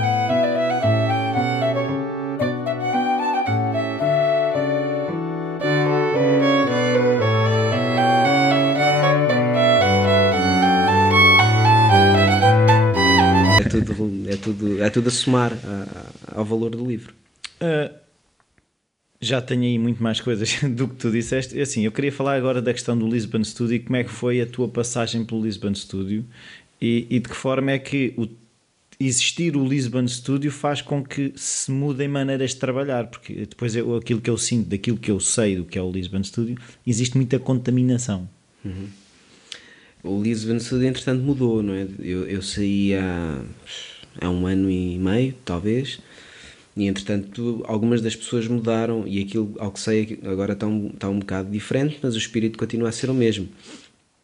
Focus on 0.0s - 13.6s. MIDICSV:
0, 0, Header, 1, 5, 480
1, 0, Start_track
1, 0, Key_signature, 2, "major"
1, 0, Tempo, 525855
1, 758, Time_signature, 3, 2, 24, 8
1, 3160, Tempo, 534759
1, 6040, Tempo, 523104
1, 12385, End_track
2, 0, Start_track
2, 0, Title_t, "Violin"
2, 0, Program_c, 0, 40
2, 30, Note_on_c, 0, 78, 72
2, 266, Note_on_c, 0, 76, 64
2, 280, Note_off_c, 0, 78, 0
2, 391, Note_on_c, 0, 74, 60
2, 405, Note_off_c, 0, 76, 0
2, 514, Note_off_c, 0, 74, 0
2, 521, Note_on_c, 0, 76, 67
2, 636, Note_on_c, 0, 78, 64
2, 650, Note_off_c, 0, 76, 0
2, 753, Note_on_c, 0, 76, 72
2, 767, Note_off_c, 0, 78, 0
2, 1003, Note_on_c, 0, 79, 72
2, 1017, Note_off_c, 0, 76, 0
2, 1230, Note_off_c, 0, 79, 0
2, 1236, Note_on_c, 0, 78, 70
2, 1474, Note_on_c, 0, 76, 68
2, 1488, Note_off_c, 0, 78, 0
2, 1595, Note_off_c, 0, 76, 0
2, 1601, Note_on_c, 0, 73, 51
2, 1716, Note_off_c, 0, 73, 0
2, 2203, Note_on_c, 0, 74, 61
2, 2276, Note_off_c, 0, 74, 0
2, 2432, Note_on_c, 0, 76, 60
2, 2481, Note_off_c, 0, 76, 0
2, 2566, Note_on_c, 0, 78, 64
2, 2680, Note_on_c, 0, 79, 68
2, 2693, Note_off_c, 0, 78, 0
2, 2919, Note_off_c, 0, 79, 0
2, 2923, Note_on_c, 0, 81, 65
2, 3039, Note_off_c, 0, 81, 0
2, 3050, Note_on_c, 0, 79, 60
2, 3096, Note_off_c, 0, 79, 0
2, 3156, Note_on_c, 0, 78, 57
2, 3228, Note_off_c, 0, 78, 0
2, 3403, Note_on_c, 0, 76, 59
2, 3637, Note_off_c, 0, 76, 0
2, 3651, Note_on_c, 0, 76, 65
2, 4121, Note_off_c, 0, 76, 0
2, 4130, Note_on_c, 0, 74, 45
2, 4602, Note_off_c, 0, 74, 0
2, 5089, Note_on_c, 0, 74, 74
2, 5310, Note_off_c, 0, 74, 0
2, 5334, Note_on_c, 0, 69, 72
2, 5578, Note_on_c, 0, 71, 72
2, 5591, Note_off_c, 0, 69, 0
2, 5808, Note_off_c, 0, 71, 0
2, 5816, Note_on_c, 0, 73, 77
2, 6042, Note_off_c, 0, 73, 0
2, 6057, Note_on_c, 0, 74, 78
2, 6294, Note_on_c, 0, 71, 80
2, 6307, Note_off_c, 0, 74, 0
2, 6535, Note_on_c, 0, 73, 69
2, 6548, Note_off_c, 0, 71, 0
2, 6760, Note_on_c, 0, 74, 75
2, 6773, Note_off_c, 0, 73, 0
2, 7001, Note_on_c, 0, 76, 78
2, 7014, Note_off_c, 0, 74, 0
2, 7238, Note_on_c, 0, 79, 88
2, 7252, Note_off_c, 0, 76, 0
2, 7484, Note_on_c, 0, 78, 86
2, 7498, Note_off_c, 0, 79, 0
2, 7726, Note_on_c, 0, 76, 82
2, 7740, Note_off_c, 0, 78, 0
2, 7963, Note_off_c, 0, 76, 0
2, 7968, Note_on_c, 0, 78, 88
2, 8198, Note_off_c, 0, 78, 0
2, 8204, Note_on_c, 0, 73, 78
2, 8277, Note_off_c, 0, 73, 0
2, 8446, Note_on_c, 0, 74, 75
2, 8520, Note_off_c, 0, 74, 0
2, 8681, Note_on_c, 0, 76, 90
2, 8924, Note_on_c, 0, 78, 93
2, 8938, Note_off_c, 0, 76, 0
2, 9152, Note_off_c, 0, 78, 0
2, 9158, Note_on_c, 0, 76, 91
2, 9399, Note_off_c, 0, 76, 0
2, 9408, Note_on_c, 0, 78, 94
2, 9663, Note_on_c, 0, 79, 93
2, 9677, Note_off_c, 0, 78, 0
2, 9898, Note_on_c, 0, 81, 102
2, 9912, Note_off_c, 0, 79, 0
2, 10124, Note_off_c, 0, 81, 0
2, 10130, Note_on_c, 0, 85, 107
2, 10369, Note_on_c, 0, 78, 89
2, 10383, Note_off_c, 0, 85, 0
2, 10608, Note_on_c, 0, 81, 96
2, 10621, Note_off_c, 0, 78, 0
2, 10844, Note_off_c, 0, 81, 0
2, 10849, Note_on_c, 0, 79, 99
2, 11075, Note_off_c, 0, 79, 0
2, 11081, Note_on_c, 0, 76, 100
2, 11194, Note_off_c, 0, 76, 0
2, 11200, Note_on_c, 0, 78, 93
2, 11306, Note_off_c, 0, 78, 0
2, 11311, Note_on_c, 0, 79, 97
2, 11385, Note_off_c, 0, 79, 0
2, 11554, Note_on_c, 0, 81, 97
2, 11627, Note_off_c, 0, 81, 0
2, 11797, Note_on_c, 0, 83, 97
2, 12027, Note_on_c, 0, 79, 101
2, 12041, Note_off_c, 0, 83, 0
2, 12153, Note_off_c, 0, 79, 0
2, 12164, Note_on_c, 0, 81, 93
2, 12262, Note_off_c, 0, 81, 0
2, 12267, Note_on_c, 0, 83, 105
2, 12385, Note_off_c, 0, 83, 0
2, 12385, End_track
3, 0, Start_track
3, 0, Title_t, "Recorder"
3, 0, Program_c, 1, 74
3, 34, Note_on_c, 1, 78, 79
3, 261, Note_off_c, 1, 78, 0
3, 266, Note_on_c, 1, 76, 78
3, 403, Note_on_c, 1, 74, 69
3, 417, Note_off_c, 1, 76, 0
3, 512, Note_on_c, 1, 76, 78
3, 525, Note_off_c, 1, 74, 0
3, 644, Note_on_c, 1, 78, 71
3, 658, Note_off_c, 1, 76, 0
3, 736, Note_off_c, 1, 78, 0
3, 741, Note_on_c, 1, 76, 84
3, 978, Note_off_c, 1, 76, 0
3, 984, Note_on_c, 1, 79, 76
3, 1220, Note_off_c, 1, 79, 0
3, 1226, Note_on_c, 1, 78, 78
3, 1281, Note_off_c, 1, 78, 0
3, 1474, Note_on_c, 1, 76, 75
3, 1591, Note_off_c, 1, 76, 0
3, 1596, Note_on_c, 1, 73, 59
3, 1713, Note_off_c, 1, 73, 0
3, 2184, Note_on_c, 1, 74, 73
3, 2239, Note_off_c, 1, 74, 0
3, 2427, Note_on_c, 1, 76, 70
3, 2481, Note_off_c, 1, 76, 0
3, 2561, Note_on_c, 1, 78, 66
3, 2673, Note_on_c, 1, 79, 75
3, 2686, Note_off_c, 1, 78, 0
3, 2917, Note_on_c, 1, 81, 74
3, 2930, Note_off_c, 1, 79, 0
3, 3047, Note_on_c, 1, 79, 70
3, 3060, Note_off_c, 1, 81, 0
3, 3167, Note_on_c, 1, 78, 72
3, 3180, Note_off_c, 1, 79, 0
3, 3403, Note_off_c, 1, 78, 0
3, 3411, Note_on_c, 1, 76, 62
3, 3464, Note_off_c, 1, 76, 0
3, 3642, Note_on_c, 1, 76, 83
3, 4135, Note_on_c, 1, 74, 59
3, 4148, Note_off_c, 1, 76, 0
3, 4614, Note_off_c, 1, 74, 0
3, 5105, Note_on_c, 1, 66, 70
3, 5564, Note_on_c, 1, 74, 70
3, 5577, Note_off_c, 1, 66, 0
3, 6027, Note_off_c, 1, 74, 0
3, 6032, Note_on_c, 1, 71, 71
3, 6523, Note_on_c, 1, 69, 65
3, 6537, Note_off_c, 1, 71, 0
3, 7003, Note_on_c, 1, 73, 75
3, 7017, Note_off_c, 1, 69, 0
3, 7947, Note_off_c, 1, 73, 0
3, 7953, Note_on_c, 1, 74, 89
3, 8918, Note_on_c, 1, 71, 78
3, 8932, Note_off_c, 1, 74, 0
3, 9396, Note_on_c, 1, 69, 77
3, 9410, Note_off_c, 1, 71, 0
3, 10609, Note_off_c, 1, 69, 0
3, 10842, Note_on_c, 1, 67, 86
3, 11149, Note_off_c, 1, 67, 0
3, 11312, Note_on_c, 1, 71, 91
3, 11762, Note_off_c, 1, 71, 0
3, 11804, Note_on_c, 1, 67, 79
3, 12261, Note_off_c, 1, 67, 0
3, 12267, Note_on_c, 1, 76, 87
3, 12385, Note_off_c, 1, 76, 0
3, 12385, End_track
4, 0, Start_track
4, 0, Title_t, "Pipe organ"
4, 0, Program_c, 2, 19
4, 0, Note_on_c, 2, 45, 50
4, 0, Note_on_c, 2, 59, 47
4, 0, Note_on_c, 2, 64, 45
4, 0, Note_on_c, 2, 71, 46
4, 238, Note_off_c, 2, 45, 0
4, 272, Note_on_c, 2, 47, 48
4, 702, Note_off_c, 2, 59, 0
4, 707, Note_off_c, 2, 64, 0
4, 712, Note_on_c, 2, 61, 48
4, 715, Note_off_c, 2, 71, 0
4, 718, Note_off_c, 2, 47, 0
4, 720, Note_on_c, 2, 67, 44
4, 730, Note_on_c, 2, 69, 45
4, 747, Note_on_c, 2, 45, 48
4, 1195, Note_off_c, 2, 45, 0
4, 1236, Note_on_c, 2, 47, 49
4, 1679, Note_off_c, 2, 47, 0
4, 1705, Note_on_c, 2, 49, 50
4, 2135, Note_off_c, 2, 61, 0
4, 2139, Note_off_c, 2, 67, 0
4, 2144, Note_off_c, 2, 69, 0
4, 2151, Note_on_c, 2, 62, 42
4, 2152, Note_off_c, 2, 49, 0
4, 2167, Note_on_c, 2, 66, 44
4, 2196, Note_on_c, 2, 47, 48
4, 2640, Note_off_c, 2, 47, 0
4, 2668, Note_on_c, 2, 59, 45
4, 3108, Note_off_c, 2, 62, 0
4, 3116, Note_off_c, 2, 66, 0
4, 3119, Note_off_c, 2, 59, 0
4, 3121, Note_on_c, 2, 61, 39
4, 3140, Note_on_c, 2, 67, 39
4, 3152, Note_on_c, 2, 69, 41
4, 3168, Note_on_c, 2, 45, 44
4, 3606, Note_off_c, 2, 61, 0
4, 3608, Note_off_c, 2, 45, 0
4, 3609, Note_on_c, 2, 62, 37
4, 3610, Note_off_c, 2, 69, 0
4, 3616, Note_off_c, 2, 67, 0
4, 3618, Note_on_c, 2, 66, 39
4, 3628, Note_on_c, 2, 69, 37
4, 3651, Note_on_c, 2, 50, 43
4, 4095, Note_off_c, 2, 50, 0
4, 4131, Note_on_c, 2, 49, 43
4, 4577, Note_off_c, 2, 49, 0
4, 4614, Note_on_c, 2, 52, 43
4, 5040, Note_off_c, 2, 62, 0
4, 5044, Note_off_c, 2, 66, 0
4, 5049, Note_off_c, 2, 69, 0
4, 5057, Note_off_c, 2, 52, 0
4, 5059, Note_on_c, 2, 62, 42
4, 5070, Note_on_c, 2, 66, 43
4, 5090, Note_on_c, 2, 69, 42
4, 5100, Note_on_c, 2, 50, 48
4, 5534, Note_off_c, 2, 50, 0
4, 5570, Note_on_c, 2, 49, 50
4, 6006, Note_off_c, 2, 49, 0
4, 6050, Note_on_c, 2, 47, 51
4, 6469, Note_off_c, 2, 62, 0
4, 6474, Note_off_c, 2, 66, 0
4, 6485, Note_off_c, 2, 69, 0
4, 6486, Note_on_c, 2, 64, 44
4, 6491, Note_off_c, 2, 47, 0
4, 6503, Note_on_c, 2, 67, 44
4, 6512, Note_on_c, 2, 69, 48
4, 6524, Note_on_c, 2, 45, 50
4, 6966, Note_off_c, 2, 45, 0
4, 7009, Note_on_c, 2, 47, 53
4, 7449, Note_off_c, 2, 47, 0
4, 7489, Note_on_c, 2, 49, 51
4, 7909, Note_off_c, 2, 64, 0
4, 7918, Note_off_c, 2, 67, 0
4, 7922, Note_off_c, 2, 69, 0
4, 7931, Note_off_c, 2, 49, 0
4, 7942, Note_on_c, 2, 62, 51
4, 7953, Note_on_c, 2, 66, 51
4, 7964, Note_on_c, 2, 69, 49
4, 7978, Note_on_c, 2, 50, 54
4, 8416, Note_off_c, 2, 50, 0
4, 8455, Note_on_c, 2, 47, 54
4, 8897, Note_off_c, 2, 47, 0
4, 8945, Note_on_c, 2, 43, 57
4, 9356, Note_off_c, 2, 62, 0
4, 9367, Note_off_c, 2, 66, 0
4, 9373, Note_off_c, 2, 69, 0
4, 9374, Note_on_c, 2, 62, 53
4, 9381, Note_off_c, 2, 43, 0
4, 9388, Note_on_c, 2, 66, 51
4, 9405, Note_on_c, 2, 69, 55
4, 9418, Note_on_c, 2, 42, 59
4, 9858, Note_off_c, 2, 42, 0
4, 9890, Note_on_c, 2, 43, 63
4, 10332, Note_off_c, 2, 43, 0
4, 10369, Note_on_c, 2, 45, 59
4, 10789, Note_off_c, 2, 62, 0
4, 10800, Note_off_c, 2, 66, 0
4, 10808, Note_off_c, 2, 69, 0
4, 10808, Note_on_c, 2, 62, 56
4, 10811, Note_off_c, 2, 45, 0
4, 10821, Note_on_c, 2, 64, 53
4, 10835, Note_on_c, 2, 71, 53
4, 10850, Note_on_c, 2, 43, 64
4, 11291, Note_off_c, 2, 43, 0
4, 11291, Note_off_c, 2, 62, 0
4, 11320, Note_on_c, 2, 45, 60
4, 11763, Note_off_c, 2, 45, 0
4, 11799, Note_on_c, 2, 42, 63
4, 12229, Note_off_c, 2, 64, 0
4, 12236, Note_off_c, 2, 71, 0
4, 12236, Note_on_c, 2, 62, 60
4, 12239, Note_off_c, 2, 42, 0
4, 12255, Note_on_c, 2, 64, 57
4, 12263, Note_on_c, 2, 71, 57
4, 12279, Note_on_c, 2, 44, 65
4, 12385, Note_off_c, 2, 44, 0
4, 12385, Note_off_c, 2, 62, 0
4, 12385, Note_off_c, 2, 64, 0
4, 12385, Note_off_c, 2, 71, 0
4, 12385, End_track
5, 0, Start_track
5, 0, Title_t, "Cello"
5, 0, Program_c, 3, 42
5, 0, Note_on_c, 3, 45, 69
5, 242, Note_off_c, 3, 45, 0
5, 272, Note_on_c, 3, 47, 65
5, 721, Note_off_c, 3, 47, 0
5, 763, Note_on_c, 3, 45, 75
5, 1206, Note_off_c, 3, 45, 0
5, 1242, Note_on_c, 3, 47, 68
5, 1685, Note_off_c, 3, 47, 0
5, 1720, Note_on_c, 3, 49, 69
5, 2163, Note_off_c, 3, 49, 0
5, 2194, Note_on_c, 3, 47, 68
5, 2641, Note_off_c, 3, 47, 0
5, 2679, Note_on_c, 3, 59, 63
5, 3127, Note_off_c, 3, 59, 0
5, 3170, Note_on_c, 3, 45, 59
5, 3612, Note_off_c, 3, 45, 0
5, 3649, Note_on_c, 3, 50, 62
5, 4096, Note_off_c, 3, 50, 0
5, 4131, Note_on_c, 3, 49, 54
5, 4579, Note_off_c, 3, 49, 0
5, 4612, Note_on_c, 3, 52, 59
5, 5059, Note_off_c, 3, 52, 0
5, 5097, Note_on_c, 3, 50, 69
5, 5535, Note_off_c, 3, 50, 0
5, 5561, Note_on_c, 3, 49, 60
5, 6028, Note_off_c, 3, 49, 0
5, 6036, Note_on_c, 3, 47, 67
5, 6523, Note_on_c, 3, 45, 69
5, 6537, Note_off_c, 3, 47, 0
5, 7003, Note_on_c, 3, 47, 64
5, 7017, Note_off_c, 3, 45, 0
5, 7482, Note_on_c, 3, 49, 69
5, 7496, Note_off_c, 3, 47, 0
5, 7964, Note_off_c, 3, 49, 0
5, 7970, Note_on_c, 3, 50, 76
5, 8439, Note_off_c, 3, 50, 0
5, 8443, Note_on_c, 3, 47, 70
5, 8917, Note_off_c, 3, 47, 0
5, 8926, Note_on_c, 3, 43, 74
5, 9399, Note_off_c, 3, 43, 0
5, 9409, Note_on_c, 3, 42, 80
5, 9880, Note_off_c, 3, 42, 0
5, 9889, Note_on_c, 3, 43, 74
5, 10358, Note_off_c, 3, 43, 0
5, 10366, Note_on_c, 3, 45, 78
5, 10836, Note_on_c, 3, 43, 84
5, 10850, Note_off_c, 3, 45, 0
5, 11314, Note_off_c, 3, 43, 0
5, 11320, Note_on_c, 3, 45, 83
5, 11790, Note_off_c, 3, 45, 0
5, 11797, Note_on_c, 3, 42, 82
5, 12276, Note_on_c, 3, 44, 87
5, 12289, Note_off_c, 3, 42, 0
5, 12385, Note_off_c, 3, 44, 0
5, 12385, End_track
0, 0, End_of_file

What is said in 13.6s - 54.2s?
é tudo, é, tudo, é tudo a somar a- a- ao valor do livro. Uh, já tenho aí muito mais coisas do que tu disseste. Assim, eu queria falar agora da questão do Lisbon Studio e como é que foi a tua passagem pelo Lisbon Studio e, e de que forma é que o, existir o Lisbon Studio faz com que se mudem maneiras de trabalhar, porque depois eu, aquilo que eu sinto, daquilo que eu sei do que é o Lisbon Studio, existe muita contaminação. O Lisbon Studio, entretanto, mudou, não é? Eu, eu saí há, há um ano e meio, talvez, e entretanto algumas das pessoas mudaram e aquilo, ao que sei, agora está um, está um bocado diferente, mas o espírito continua a ser o mesmo.